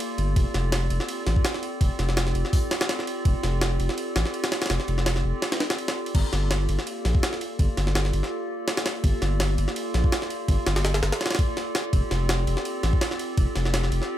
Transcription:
Already playing: A#3 F4 G4 A4 D5
0.00 ride
0.18 G1, ride
0.36 F1 C4 F4 G4 A4 D5, kick, ride
0.54 F1, snare, ride
0.72 snare, ride
0.90 F1 C4 F4 G4 A4 D5, ride
1.00 snare
1.09 ride
1.27 A1, snare, ride
1.36 kick
1.45 snare, ride
1.54 snare
1.63 ride
1.81 F1 C4 F4 G4 A4 D5, kick, ride
1.99 F1, snare, ride
2.09 snare
2.17 snare, ride
2.27 snare
2.35 F1 C4 F4 G4 A4 D5, ride
2.45 snare
2.53 kick, open hi-hat
2.71 C4 F4 G4 A4 D5, snare, ride
2.81 snare
2.89 snare, ride
2.99 snare
3.07 ride
3.25 F1 C4 F4 G4 A4 D5, kick, ride
3.43 F1, snare, ride
3.61 snare, ride
3.80 F1 C4 F4 G4 A4 D5, ride
3.89 snare
3.98 ride
4.16 A1, snare, ride
4.26 snare
4.34 ride
4.44 snare, ride
4.52 snare, ride
4.62 snare, ride
4.66 snare, ride
4.70 F1 C4 F4 G4 A4 D5, snare, ride
4.80 snare
4.88 F1, ride
4.98 snare
5.06 snare, ride
5.16 snare
5.24 F1 C4 F4 G4 A4 D5
5.42 snare, ride
5.52 snare, ride
5.60 C4 F4 G4 A4 D5, snare, ride
5.70 snare, ride
5.78 ride
5.88 snare, ride
6.06 ride
6.14 G1 A#3 F4 G4 A4 D5, kick, crash, ride
6.33 G1, snare, ride
6.51 snare, ride
6.68 G1 A#3 F4 G4 A4 D5, ride
6.79 snare
6.87 ride
7.05 A#1, snare, ride
7.15 kick
7.23 snare, ride
7.33 snare
7.41 ride
7.59 G1 A#3 F4 G4 A4 D5, kick, ride
7.77 G1, snare, ride
7.87 snare
7.95 snare, ride
8.05 snare
8.13 G1 A#3 F4 G4 A4 D5, ride
8.23 snare
8.49 A#3 F4 G4 A4 D5
8.68 snare, ride
8.77 snare, ride
8.86 snare, ride
9.03 G1 A#3 F4 G4 A4 D5, kick, ride
9.22 G1, snare, ride
9.40 snare, ride
9.58 G1 A#3 F4 G4 A4 D5, ride
9.68 snare
9.76 ride
9.94 A#1, snare, ride
10.04 kick
10.12 snare, ride
10.22 snare
10.30 ride
10.48 G1 A#3 F4 G4 A4 D5, kick, ride
10.66 G1, snare, ride
10.76 snare, ride
10.85 snare, ride
10.94 snare, ride
11.03 G1 A#3 F4 G4 A4 D5, snare, ride
11.12 snare, ride
11.21 snare, ride
11.26 snare, ride
11.31 snare, ride
11.35 snare, ride
11.39 A#3 F4 G4 A4 D5, kick, ride
11.57 snare, ride
11.75 A#3 F4 G4 A4 D5, snare, ride
11.93 F1 C4 F4 G4 A4 D5, kick, ride
12.11 F1, snare, ride
12.29 snare, ride
12.47 F1 C4 F4 G4 A4 D5, ride
12.57 snare
12.65 ride
12.83 A1, snare, ride
12.93 kick
13.01 snare, ride
13.11 snare
13.19 ride
13.37 F1 C4 F4 G4 A4 D5, kick, ride
13.56 F1, snare, ride
13.65 snare
13.74 snare, ride
13.84 snare
13.92 F1 C4 F4 G4 A4 D5, ride
14.02 snare

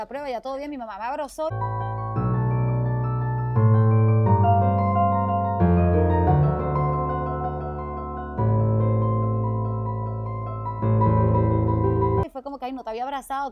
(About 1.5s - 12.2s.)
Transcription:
Already playing: A1 B4 G5 A5 C#6 E6
1.61 B5
1.80 G5
1.98 C#6
2.16 B1 E6
2.34 A5
2.51 D5
2.68 D6
2.85 A5
3.04 E6
3.21 A5
3.38 E6
3.55 A2 C6
3.74 G5
3.91 D5
4.08 D6
4.26 G2 A#5
4.43 F5
4.61 C4 C5
4.78 C6
4.95 F5
5.12 A#5
5.28 F5
5.44 A#5
5.60 F2 G#5
5.77 D#5
5.93 D#4 A#4
6.10 A#5
6.27 D2 F#5
6.43 E5
6.59 C4 C5
6.75 C6
6.92 E5
7.09 F#5
7.26 E5
7.44 F#5
7.60 E5
7.78 C6
7.97 E5
8.17 F#5
8.37 A1 B5
8.59 E5
8.80 C4 C5
9.02 C6
9.22 E5
9.43 B5
9.65 E5
9.86 B5
10.06 E5
10.26 C6
10.46 E5
10.65 B5
10.82 A1 C5
11.00 C5 B5
11.05 E2
11.17 G4
11.28 C4
11.34 C5 B5
11.50 C5
11.67 C5 B5
11.84 G4
11.95 C4
12.01 C5 B5
12.17 E2 G5

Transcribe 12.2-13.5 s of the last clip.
y fue como que, ay, no te había abrazado.